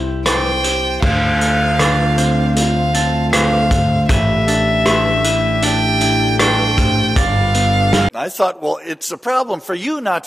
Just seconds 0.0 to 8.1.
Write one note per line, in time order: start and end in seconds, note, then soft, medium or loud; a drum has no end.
0.00 0.98 C2 medium
0.00 1.02 C4 soft
0.00 1.02 E4 medium
0.00 0.63 G4 soft
0.00 0.25 C5 medium
0.00 0.26 C5 medium
0.26 1.02 C5 medium
0.26 0.64 D5 medium
0.26 0.99 G5 medium
0.26 cross-stick medium
0.26 closed hi-hat medium
0.64 1.02 G4 soft
0.64 1.02 C5 medium
0.64 closed hi-hat soft
1.02 4.05 D2 medium
1.02 2.94 D2 soft
1.02 4.07 D3 medium
1.02 7.13 A3 medium
1.02 4.07 C4 medium
1.02 4.07 D4 medium
1.02 4.07 F4 medium
1.02 1.80 C5 medium
1.02 2.52 F5 medium
1.02 kick medium
1.02 crash medium
1.41 2.54 A3 soft
1.41 closed hi-hat soft
1.79 3.70 D3 soft
1.79 2.18 D5 medium
1.79 cross-stick medium
1.79 closed hi-hat medium
2.17 2.92 C4 soft
2.17 2.94 C5 medium
2.17 closed hi-hat soft
2.55 3.31 A3 soft
2.55 3.29 F5 medium
2.55 closed hi-hat medium
2.94 4.09 C4 soft
2.94 3.32 A4 medium
2.94 closed hi-hat soft
3.33 4.09 A3 soft
3.33 4.09 C5 medium
3.33 4.06 F5 medium
3.33 cross-stick medium
3.33 closed hi-hat medium
3.71 4.09 D3 soft
3.71 kick medium
3.71 closed hi-hat medium
4.09 7.13 A1 medium
4.09 6.02 A2 soft
4.09 8.09 D4 medium
4.09 7.14 G4 medium
4.09 4.47 B4 medium
4.09 5.65 E5 medium
4.09 kick medium
4.09 closed hi-hat medium
4.48 5.61 D4 medium
4.48 5.24 A4 medium
4.48 closed hi-hat soft
4.86 6.77 A3 medium
4.86 cross-stick medium
4.86 closed hi-hat medium
5.24 6.00 E4 soft
5.24 5.63 B4 medium
5.24 closed hi-hat soft
5.62 6.38 D4 medium
5.62 6.38 A4 medium
5.62 6.40 G5 medium
5.62 closed hi-hat medium
6.01 7.16 E4 medium
6.01 closed hi-hat soft
6.39 7.16 D4 soft
6.39 6.78 A4 medium
6.39 7.19 G5 medium
6.39 cross-stick medium
6.39 closed hi-hat medium
6.78 7.16 A3 soft
6.78 7.16 C5 medium
6.78 kick medium
6.78 closed hi-hat soft
7.16 8.09 G1 medium
7.16 8.09 G2 soft
7.16 8.09 G3 medium
7.16 8.09 F4 medium
7.16 8.09 A4 medium
7.16 8.09 B4 medium
7.16 7.93 D5 medium
7.16 8.09 F5 medium
7.16 kick medium
7.16 closed hi-hat medium
7.54 8.09 B3 medium
7.54 closed hi-hat soft
7.93 8.09 G3 medium
7.93 8.09 F5 medium
7.93 snare medium
7.93 closed hi-hat medium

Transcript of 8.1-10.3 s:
And I thought, Well, it's a problem for you, not